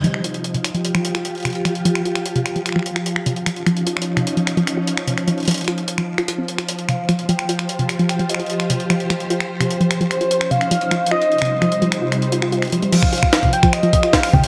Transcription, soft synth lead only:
X:1
M:4/4
L:1/8
Q:1/4=149
K:Dblyd
V:1 name="Soft synth lead"
z8 | z8 | z8 | z8 |
z2 f2 g3 z | g e2 z4 z | z2 c2 f3 e- | e6- e z |
f3 g e2 f g |]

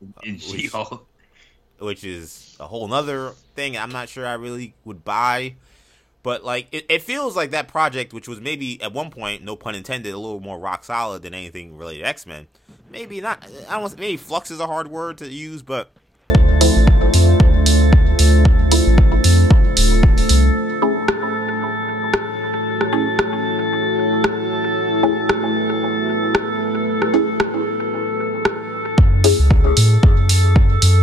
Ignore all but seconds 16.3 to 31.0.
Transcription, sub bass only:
X:1
M:4/4
L:1/16
Q:"Swing 16ths" 1/4=114
K:F#m
V:1 name="Sub bass" clef=bass
D,,3 A,,,3 =F,, z D,,6 D,,2- | D,,3 A,,,3 =F,, z3 D,,,4 =C,, z | z16 | z16 |
z16 | z16 | F,,3 C,,3 A,, z F,,6 F,,2 |]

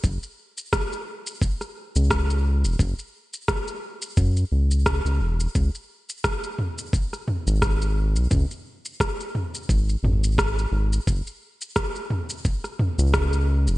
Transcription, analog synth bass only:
X:1
M:4/4
L:1/16
Q:"Swing 16ths" 1/4=87
K:F#dor
V:1 name="Analog synth bass" clef=bass
F,,, z8 z2 C,,4 E,,, | F,,, z6 z F,,2 C,,2 C,, C,, E,,,2 | C,, z8 z2 G,,,4 B,,, | C,, z6 z G,,,2 G,,,4 G,,,2 |
F,,, z8 z2 C,,4 E,,, |]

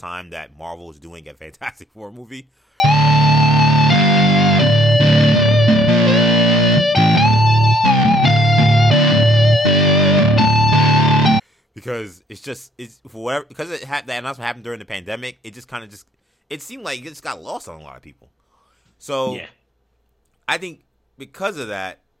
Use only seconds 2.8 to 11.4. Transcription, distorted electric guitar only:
X:1
M:4/4
L:1/16
Q:"Swing" 1/4=56
K:Dm
V:1 name="Distorted electric guitar" clef=bass
[D,,A,,D,]4 [G,,D,G,]2 [D,,A,,]2 [D,,A,,] [D,,A,,] [D,,A,,] [B,,F,B,]3 z [A,,E,] | [D,,A,,]2 [C,G,] [D,,A,,] [D,,A,,] [D,,A,,] [D,,A,,] [D,,A,,]2 [G,,D,G,]2 [D,,A,,] [D,,A,,] [D,,A,,D,]2 [D,,A,,] |]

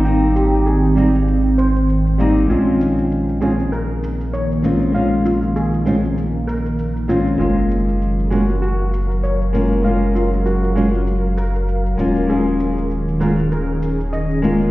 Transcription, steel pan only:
X:1
M:4/4
L:1/8
Q:"Swing 16ths" 1/4=98
K:Bbdor
V:1 name="Steel pan"
g G A z2 c z2 | F z2 A B z d z | f F A z2 B z F | F z2 _G G z d z |
f F _G z2 B z2 | A z2 B B z e z |]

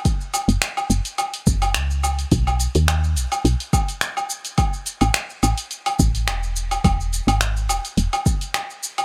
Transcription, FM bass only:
X:1
M:4/4
L:1/16
Q:"Swing 16ths" 1/4=106
K:F#dor
V:1 name="FM bass" clef=bass
z3 F,,, z2 F,,, z3 F,,,2 C,,4 | B,,,3 D,,3 B,,, z B,,, z6 z | z3 A,,, z2 A,,, z3 A,,,2 E,,,4 | E,,,3 G,,,3 E,,, z E,,, z6 z |]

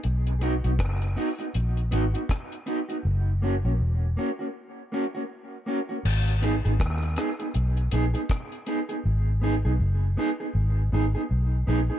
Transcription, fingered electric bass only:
X:1
M:4/4
L:1/16
Q:"Swing 16ths" 1/4=80
K:G#m
V:1 name="Fingered electric bass" clef=bass
B,,,3 B,,, F,,,2 z2 A,,,2 G,,, z4 z | F,,,3 A,,, E,,,2 z8 z2 | G,,,3 G,,, D,,2 z2 B,,,2 A,,, z4 z | G,,,3 B,,, F,,,2 z2 G,,,2 G,,, z B,,,2 A,,, z |]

